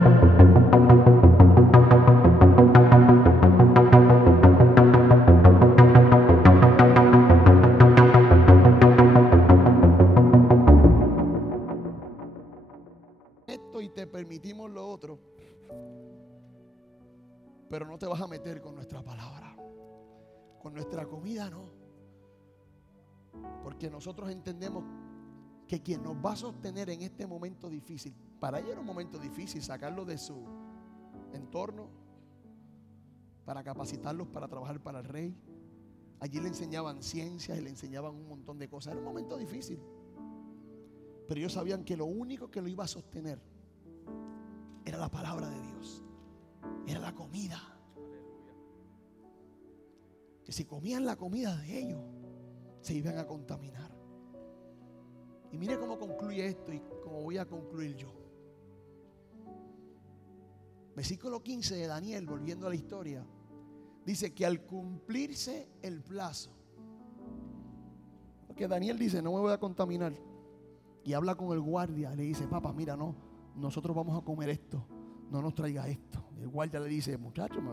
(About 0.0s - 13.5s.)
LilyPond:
\new Staff \with { instrumentName = "Synth arpeggio sound" } { \clef bass \time 4/4 \key ces \lydian \tempo 4 = 89 b,16 f,16 fis,16 b,16 b,16 b,16 b,16 f,16 fis,16 b,16 b,16 b,16 b,16 f,16 fis,16 b,16 | b,16 b,16 b,16 f,16 fis,16 b,16 b,16 b,16 b,16 f,16 fis,16 b,16 b,16 b,16 b,16 f,16 | fis,16 b,16 b,16 b,16 b,16 f,16 fis,16 b,16 b,16 b,16 b,16 f,16 fis,16 b,16 b,16 b,16 | b,16 f,16 fis,16 b,16 b,16 b,16 b,16 f,16 fis,16 b,16 f,16 fis,16 b,16 b,16 b,16 d,16 |
bes,,8 r2. r8 | }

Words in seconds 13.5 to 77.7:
esto y te permitimos lo otro. Pero no te vas a meter con nuestra palabra. Con nuestra comida no. Porque nosotros entendemos que quien nos va a sostener en este momento difícil, para ellos era un momento difícil sacarlo de su entorno, para capacitarlos para trabajar para el rey. Allí le enseñaban ciencias y le enseñaban un montón de cosas. Era un momento difícil. Pero ellos sabían que lo único que lo iba a sostener era la palabra de Dios. Era la comida que si comían la comida de ellos, se iban a contaminar. Y mire cómo concluye esto y cómo voy a concluir yo. Versículo 15 de Daniel, volviendo a la historia, dice que al cumplirse el plazo, porque Daniel dice, no me voy a contaminar, y habla con el guardia, le dice, papá, mira, no, nosotros vamos a comer esto, no nos traiga esto. Y el guardia le dice, muchacho, me